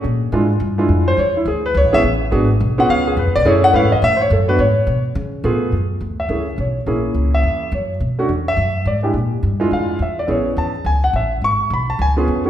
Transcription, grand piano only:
0.33 G#3 D4 E4 F4
0.78 G#3 D4 E4 F4
1.08 C5
1.19 C#5
1.37 E4
1.48 G#4
1.66 B4
1.77 C#5
1.92 B3 C#4 E4 G#4 E5
2.31 B3 D4 F#4 G#4
2.78 B3 C#4 F4 G#4 F#5
2.90 F5
3.07 G#4
3.18 B4
3.36 D5
3.45 A3 C#4 E4 G#4 C#5
3.64 F#5
3.73 A3 C#4 E4 B4 F5
3.92 D#5
4.04 E5
4.17 C5
4.21 C#5
4.33 A4
4.48 B3 D4 F#4 B4
4.60 C#5
5.44 A3 B3 F4 G#4
6.20 E5
6.30 A3 C#4 E4 G#4
6.60 C#5
6.87 A#3 C#4 E4 G#4
7.34 E5
7.75 C#5
8.19 A3 C#4 D4 F#4
8.48 E5
8.87 D5
9.03 G#3 D4 E4 G4
9.60 G#3 D4 E4 F4
9.73 F5
10.02 E5
10.19 D5
10.27 B3 C#4 E4 G#4 C#5
10.58 A5
10.86 G#5
11.04 F#5
11.16 E5
11.44 C#6
11.74 B5
11.90 A5
12.02 G#5
12.17 B3 C#4 F4 G#4
12.45 A3 C#4 E4 F#4

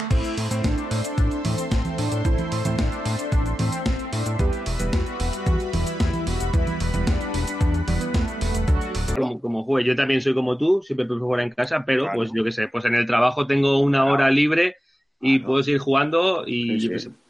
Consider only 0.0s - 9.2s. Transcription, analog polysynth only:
0.11 E4
0.64 D4
1.04 D4
1.45 C4
1.72 C4
1.98 D4
2.25 E4
2.79 D4
3.19 D4
3.59 C4
3.86 C4
4.12 D4
4.39 G4
4.93 F#4
5.33 F#4
5.73 E4
6.00 E4
6.27 F#4
6.54 E4
7.07 D4
7.47 D4
7.88 B3
8.14 A3
8.41 A3
8.68 F#4

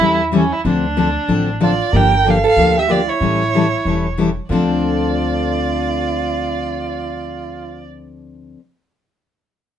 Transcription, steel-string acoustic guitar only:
0.00 E3 G3 C#4 E4 A4
0.32 E3 G3 C#4 E4 A4
0.65 D3 F3 C4 D4 A4
0.97 D3 F3 C4 D4 A4
1.28 D3 F3 C4 D4 A4
1.60 D3 F3 C4 D4 A4
1.94 D3 F3 A#3 D4 G4
2.26 D3 F3 A#3 D4 G4
2.58 D3 F3 A#3 D4 G4
2.88 D3 F3 A#3 D4 G4
3.22 E3 G3 C#4 E4 A4
3.54 E3 G3 C#4 E4 A4
3.86 E3 G3 C#4 E4 A4
4.18 E3 G3 C#4 E4 A4
4.49 D3 F3 C4 D4 A4

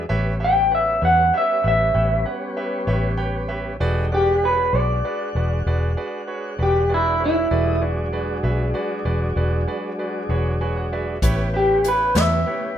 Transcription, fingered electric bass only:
0.10 A1
1.02 E2
1.64 A1
1.95 A1
2.87 A1
3.80 E1
4.73 B1
5.35 E1
5.66 E1
6.59 E1
7.51 E1
8.43 B1
9.05 E1
9.36 E1
10.29 E1
11.22 A1
12.15 E2

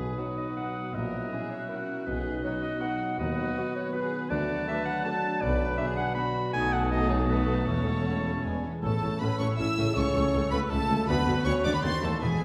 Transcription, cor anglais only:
Already playing: B4
0.95 E5
2.07 D#5
3.19 B4
4.30 A5
5.42 B4
6.54 A5
8.44 G#5
8.82 A4
9.20 B4
9.38 C#5
9.57 E5
9.94 C#5
10.52 B4
10.70 A4
11.08 B4
11.45 C#5
11.64 D5
11.75 B4
11.85 C5
12.04 A4
12.23 G#4

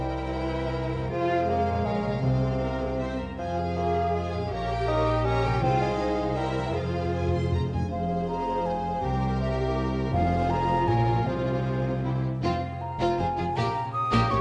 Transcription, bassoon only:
0.00 G3
0.37 E3
1.12 F3
1.49 A#3
1.86 G#3
2.22 C3
3.39 F3
3.77 A#3
4.15 G#3
4.53 A#3
4.88 D#4
5.25 C#4
5.63 C4
5.81 G#3
6.37 G3
6.66 E3
6.73 F3

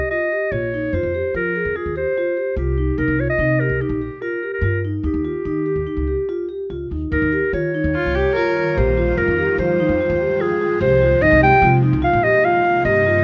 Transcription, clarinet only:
0.10 D#5
0.52 C#5
0.94 C5
1.36 A#4
1.77 G#4
1.97 C5
2.58 G4
2.98 A#4
3.20 C#5
3.30 D#5
3.60 A#4
3.82 G4
4.22 A#4
4.53 A#4
5.06 G4
7.12 A#4
7.54 C#5
8.78 C5
9.18 A#4
9.59 C5
10.41 G#4
10.82 C5
11.22 D#5
11.43 G5
12.04 F5
12.24 D#5
12.45 F5
12.85 D#5

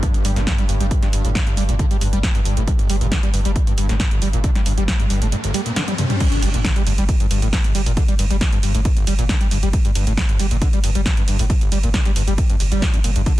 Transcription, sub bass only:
0.25 G1
0.36 G1
0.69 G1
0.81 G1
1.13 G1
1.25 G1
1.57 G1
1.69 G1
2.01 G1
2.13 G1
2.45 G1
2.57 G1
2.90 G1
3.01 G1
3.34 G1
3.45 G1
3.78 G1
3.89 G1
4.22 G1
4.33 G1
4.66 G1
4.78 G1
5.10 G1
5.22 G1
6.42 G1
6.54 G1
6.87 G1
6.98 G1
7.31 G1
7.42 G1
7.75 G1
7.86 G1
8.19 G1
8.31 G1
8.63 G1
8.75 G1
9.07 G1
9.19 G1
9.51 G1
9.63 G1
9.95 G1
10.07 G1
10.40 G1
10.51 G1
10.84 G1
10.95 G1
11.28 G1
11.39 G1
11.72 G1
11.83 G1
12.16 G1
12.28 G1
12.60 G1
12.72 G1
13.04 G1
13.16 G1

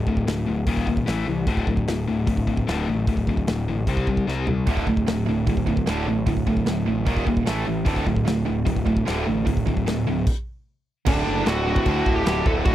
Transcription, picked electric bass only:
0.07 D1
0.27 D1
0.48 D1
0.67 D#1
1.08 A1
1.28 C2
1.47 D1
1.67 D1
1.88 D1
2.08 D1
2.28 D1
2.68 D1
2.88 A1
3.07 D1
3.27 D1
3.49 D1
3.68 A1
3.87 C2
4.28 C2
4.48 C2
4.67 D1
4.87 D1
5.07 D1
5.27 D1
5.47 D1
5.88 D1
6.07 A1
6.27 D1
6.47 D1
6.67 D1
6.87 A1
7.07 D#1
7.48 A1
7.67 A1
7.86 D1
8.07 D1
8.27 D1
8.48 D1
8.67 D1
9.08 D1
9.28 A1
9.47 D1
9.67 D1
9.87 D1
10.07 D1
11.07 D1
11.27 F#1
11.46 D1
11.86 D2
12.07 D1
12.26 D1
12.46 D1
12.66 D1

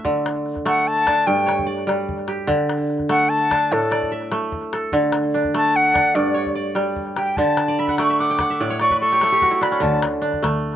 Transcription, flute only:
0.68 F#5
0.88 A5
1.27 G5
3.10 F#5
3.29 A5
3.73 A4
5.57 A5
5.76 F#5
6.15 D5
7.17 G5
7.37 A5
7.80 B5
7.99 C#6
8.20 D6
8.81 C#6
9.01 C#6
9.63 B5
9.83 A5

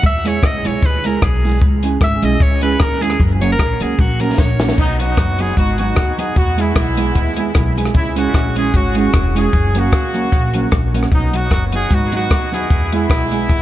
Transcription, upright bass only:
0.04 E2
0.43 C#2
0.65 B1
0.83 D#2
1.04 C#2
1.23 B1
1.62 C#2
2.01 G#1
2.23 B1
2.41 C#2
2.80 D#2
3.20 F#1
3.60 A#1
3.81 C#2
3.99 A#1
4.39 A#1
4.78 B1
5.18 F#1
5.58 G#1
5.97 D#2
6.37 E2
6.76 B1
7.16 D#2
7.56 B1
7.95 C#2
8.34 A#1
8.74 G#1
9.14 E1
9.54 F#1
9.93 C#2
10.33 A#1
10.72 A#1
11.12 B1
11.51 F#1
11.91 G#1
12.31 D#2
12.71 E2
13.10 B1
13.50 D#2

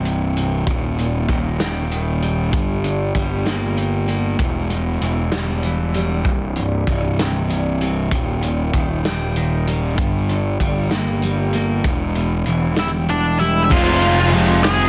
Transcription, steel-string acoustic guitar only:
Already playing: C2 C3
0.05 G2
0.38 C3
0.68 D#2
0.99 A#2
1.29 D#3
1.60 G3
1.91 D#3
2.22 G3
2.53 G2
2.84 D3
3.15 G3
3.45 A#3
3.77 G3
4.08 A#3
4.39 E2
4.70 B2
5.01 E3
5.32 G3
5.64 E3
5.95 G3
6.27 C2
6.57 G2
6.89 G2
7.20 C3
7.49 G2
7.81 C3
8.12 D#2
8.43 A#2
8.74 D#3
9.05 G3
9.36 D#3
9.67 G3
9.99 G2
10.29 D3
10.61 G3
10.92 A#3
11.23 G3
11.54 A#3
11.85 E2
12.16 B2
12.47 E3
12.79 G3
13.10 E3
13.41 G3

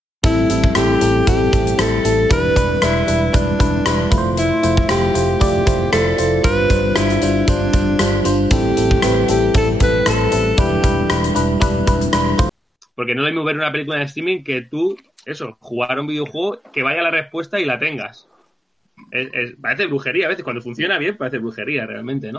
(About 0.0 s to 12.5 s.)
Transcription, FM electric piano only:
0.23 A2 G3 C4 E4 A4
0.49 G3 C4 E4 A4
0.75 G3 C4 E4 A4
1.00 G3 C4 E4 A4
1.27 G3 C4 E4 A4
1.52 G3 C4 E4 A4
1.78 G3 C4 E4 A4
2.04 G3 C4 E4 A4
2.29 E3 G3 D4 E4 B4
2.55 G3 D4 E4 B4
2.81 G3 D4 E4 B4
3.07 G3 D4 E4 B4
3.33 G3 D4 E4 B4
3.59 G3 D4 E4 B4
3.85 G3 D4 E4 B4
4.11 A3 E4 F4 B4
4.18 C5
4.63 A3 E4 F4 C5
4.88 A3 E4 F4 C5
5.14 A3 E4 F4 C5
5.40 A3 E4 F4 D5
5.66 A3 E4 F4 C5
5.92 A3 E4 F4 C5
6.17 A3 E4 F4 C5
6.43 G2 G3 D4 F4 C5
6.70 G3 D4 F4 C5
6.96 G3 D4 F4 C5
7.22 G3 D4 F4 C5
7.47 G3 D4 F4 C5
7.73 G3 D4 F4 C5
7.99 G3 D4 F4 C5
8.24 G3 D4 F4 C5
8.51 A2 G3 C4 E4 A4
8.77 G3 C4 E4 A4
9.02 G3 C4 E4 B4
9.28 G3 C4 E4 A4
9.54 G3 C4 E4 A4
9.79 G3 C4 E4 A4
10.05 G3 C4 E4 A4
10.31 G3 C4 E4 A4
10.57 E3 G3 D4 E4 B4
10.82 G3 D4 E4 B4
11.09 G3 D4 E4 B4
11.34 G3 D4 E4 B4
11.60 G3 D4 E4 B4
11.86 G3 D4 E4 B4
12.13 G3 D4 E4 B4
12.38 A3 E4 F4 C5

